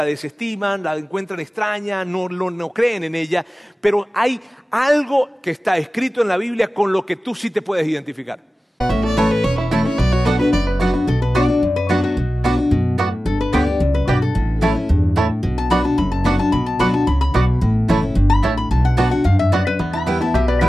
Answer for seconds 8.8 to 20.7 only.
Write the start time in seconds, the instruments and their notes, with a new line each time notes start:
Already playing: fiddle F#5
8.89 upright bass A1, steel-string acoustic guitar A2, five-string banjo C#4, fiddle E5
9.03 five-string banjo A4, fiddle D5
9.17 steel-string acoustic guitar E3 A3 C#4 E4, mandolin A3 E4 C#5 A5, five-string banjo B4, fiddle C#5
9.31 five-string banjo A4, fiddle B4
9.44 upright bass E1, steel-string acoustic guitar E2, five-string banjo C#4, fiddle C#5
9.58 fiddle E4, five-string banjo E4
9.71 steel-string acoustic guitar E3 A3 C#4 E4, mandolin A3 E4 C#5 A5, five-string banjo A4, fiddle A4
9.85 five-string banjo C#4, steel-string acoustic guitar C#4 E4, fiddle C#5
9.98 upright bass B1, steel-string acoustic guitar B2, five-string banjo B3, fiddle D5
10.12 five-string banjo F#4, fiddle C#5
10.25 steel-string acoustic guitar F#3 B3 D4 F#4, mandolin B3 F#4 D5 F#5, five-string banjo B3, fiddle A4
10.39 steel-string acoustic guitar D4 F#4, fiddle B4, five-string banjo B4
10.53 upright bass F#1, steel-string acoustic guitar F#2, five-string banjo B3, fiddle D5
10.67 five-string banjo B4
10.80 steel-string acoustic guitar F#3 B3 D4 F#4, mandolin B3 F#4 D5 F#5, five-string banjo F#4
10.94 five-string banjo B3, steel-string acoustic guitar D4 F#4
11.07 upright bass B1, steel-string acoustic guitar B2, resonator guitar played with a steel bar A4
11.22 resonator guitar played with a steel bar B4
11.35 steel-string acoustic guitar F#3 B3 D4 F#4, mandolin B3 F#4 D5 F#5, five-string banjo B3 F#4, resonator guitar played with a steel bar D5
11.48 steel-string acoustic guitar D4 F#4
11.62 upright bass F#2, steel-string acoustic guitar F#2
11.76 resonator guitar played with a steel bar B4
11.89 steel-string acoustic guitar F#3 B3 D4 F#4, mandolin B3 F#4 D5 F#5, five-string banjo B3 F#4, resonator guitar played with a steel bar F#4
12.04 resonator guitar played with a steel bar F#4
12.17 upright bass B1, steel-string acoustic guitar B2
12.44 steel-string acoustic guitar F#3 B3 D4 F#4, mandolin B3 F#4 D5 F#5, five-string banjo B3 F#4
12.58 steel-string acoustic guitar D4 F#4
12.71 upright bass F#2, steel-string acoustic guitar B2
12.98 steel-string acoustic guitar A2, mandolin B3 F#4 D5 F#5, five-string banjo B3 F#4
13.25 upright bass G1, steel-string acoustic guitar G2, resonator guitar played with a steel bar A4
13.41 resonator guitar played with a steel bar B4
13.53 upright bass D2, steel-string acoustic guitar D3 G3 B3 G4, mandolin B3 G4 D5 G5, five-string banjo B3 G4, resonator guitar played with a steel bar D5
13.67 steel-string acoustic guitar B3 G4
13.80 upright bass C#2, steel-string acoustic guitar F#2
13.94 resonator guitar played with a steel bar B4
14.07 upright bass B1, steel-string acoustic guitar G2, mandolin B3 G4 D5 G5, five-string banjo B3 G4, resonator guitar played with a steel bar F#4
14.22 resonator guitar played with a steel bar A4
14.35 upright bass A1, steel-string acoustic guitar A2
14.61 steel-string acoustic guitar E3 A3 C#4 E4, mandolin A3 E4 C#5 A5, five-string banjo C#4 E4 A4
14.75 steel-string acoustic guitar C#4 E4
14.89 upright bass E2, steel-string acoustic guitar G2
15.16 steel-string acoustic guitar A2, mandolin A3 E4 C#5 A5, five-string banjo C#4 E4 A4
15.43 upright bass B1, steel-string acoustic guitar B2
15.58 resonator guitar played with a steel bar A5
15.70 steel-string acoustic guitar F#3 B3 D4 F#4, mandolin B3 F#4 D5 F#5, five-string banjo B3 F#4, resonator guitar played with a steel bar B5
15.84 steel-string acoustic guitar D4 F#4, resonator guitar played with a steel bar A5
15.98 upright bass F#1, steel-string acoustic guitar F#2, resonator guitar played with a steel bar B5
16.12 resonator guitar played with a steel bar A5
16.24 steel-string acoustic guitar F#3 B3 D4 F#4, mandolin B3 F#4 D5 F#5, five-string banjo B3 F#4, resonator guitar played with a steel bar B5
16.38 steel-string acoustic guitar D4 F#4, resonator guitar played with a steel bar A5
16.52 upright bass B1, steel-string acoustic guitar B2, resonator guitar played with a steel bar B5
16.66 resonator guitar played with a steel bar A5
16.79 upright bass D2, steel-string acoustic guitar F#3 B3 D4 F#4, mandolin B3 F#4 D5 F#5, five-string banjo B3 F#4, resonator guitar played with a steel bar B5
16.93 steel-string acoustic guitar D4 F#4, resonator guitar played with a steel bar A5
17.07 upright bass C#2, steel-string acoustic guitar C#3, resonator guitar played with a steel bar B5
17.21 resonator guitar played with a steel bar B5
17.34 upright bass B1, steel-string acoustic guitar B2, mandolin B3 F#4 D5 F#5, five-string banjo B3 F#4
17.61 upright bass A1, steel-string acoustic guitar A2
17.88 upright bass F#1, steel-string acoustic guitar E3 A3 C#4 E4, mandolin A3 E4 C#5 A5, five-string banjo C#4 E4 A4
18.02 steel-string acoustic guitar C#4 E4
18.15 upright bass G1, steel-string acoustic guitar G2
18.30 resonator guitar played with a steel bar B5
18.43 upright bass A1, steel-string acoustic guitar A2, mandolin A3 E4 C#5 A5, five-string banjo C#4 E4 A4
18.57 resonator guitar played with a steel bar B5
18.71 upright bass B1, steel-string acoustic guitar B2, resonator guitar played with a steel bar A5
18.85 resonator guitar played with a steel bar F#5
18.97 steel-string acoustic guitar F#3 B3 D4 F#4, mandolin B3 F#4 D5 F#5, five-string banjo B3 F#4, resonator guitar played with a steel bar A5
19.11 steel-string acoustic guitar D4 F#4, resonator guitar played with a steel bar F#5
19.24 upright bass F#2, steel-string acoustic guitar G2, resonator guitar played with a steel bar F5
19.39 resonator guitar played with a steel bar E5
19.52 steel-string acoustic guitar F#2, mandolin B3 F#4 D5 F#5, five-string banjo B3 F#4, resonator guitar played with a steel bar D5
19.67 resonator guitar played with a steel bar B4
19.79 steel-string acoustic guitar E2, upright bass E2, five-string banjo B3
19.93 five-string banjo E4, resonator guitar played with a steel bar B5
20.06 steel-string acoustic guitar E3 G3 B3 E4, mandolin B3 E4 B4 G5, five-string banjo B3
20.21 steel-string acoustic guitar B3 E4, five-string banjo E4, resonator guitar played with a steel bar A5
20.34 upright bass B1, steel-string acoustic guitar B2, five-string banjo G4, resonator guitar played with a steel bar E5
20.48 five-string banjo B4, resonator guitar played with a steel bar D5
20.61 steel-string acoustic guitar E3 G3 B3 E4, mandolin B3 E4 B4 G5, five-string banjo G4, resonator guitar played with a steel bar B4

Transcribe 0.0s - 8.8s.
desestiman, la encuentran extraña, no, no, creen en ella, pero hay algo que está escrito en la Biblia con lo que tú sí te puedes identificar.